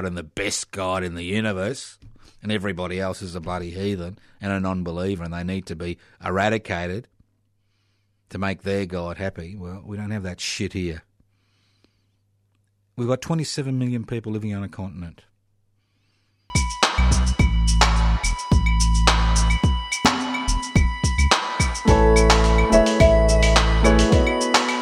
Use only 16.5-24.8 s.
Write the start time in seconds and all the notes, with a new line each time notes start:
Already playing: B5
16.55 kick, claves, shaker
16.70 shaker
16.83 clap, shaker
16.98 B1, claves
17.11 kick, shaker
17.27 shaker
17.39 A1, kick, claves, shaker
17.68 shaker
17.82 clap, claves, shaker
17.96 shaker
18.23 E1, claves, shaker
18.39 shaker
18.52 A1, kick, shaker
18.66 claves
18.80 shaker
18.95 shaker
19.08 clap, claves, shaker
19.36 shaker
19.50 claves, shaker
19.64 kick, shaker
19.92 claves, shaker
20.05 clap, high conga, shaker
20.20 shaker
20.34 claves
20.48 E1, shaker
20.63 shaker
20.76 E1, kick, claves, shaker
21.04 kick, shaker
21.18 C#2, claves, shaker
21.32 clap, shaker
21.60 kick, claves, shaker
21.75 shaker
21.85 A1 A3 E4 A4 B4 G#5, kick, open hi-hat, shaker
21.90 C#5
22.16 claves, shaker
22.30 clap, open hi-hat, shaker
22.44 open hi-hat, shaker
22.58 claves
22.69 E1 A3 E4 G#4 B4 E5, shaker
22.74 C#5
22.86 open hi-hat, shaker
23.00 A1 E5, kick, open hi-hat, claves, shaker
23.29 E5, shaker
23.40 D#5, open hi-hat, claves, shaker
23.56 clap, open hi-hat, shaker
23.83 A3 E4 G#4 B4 C#5, claves, shaker
23.99 open hi-hat, shaker
24.09 B3 F#4 A4 C#5, kick, open hi-hat, shaker
24.14 D#5
24.27 claves
24.41 shaker
24.55 clap, open hi-hat, shaker
24.68 open hi-hat, claves, shaker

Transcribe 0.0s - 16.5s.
and the best God in the universe, and everybody else is a bloody heathen and a non believer, and they need to be eradicated to make their God happy. Well, we don't have that shit here. We've got 27 million people living on a continent.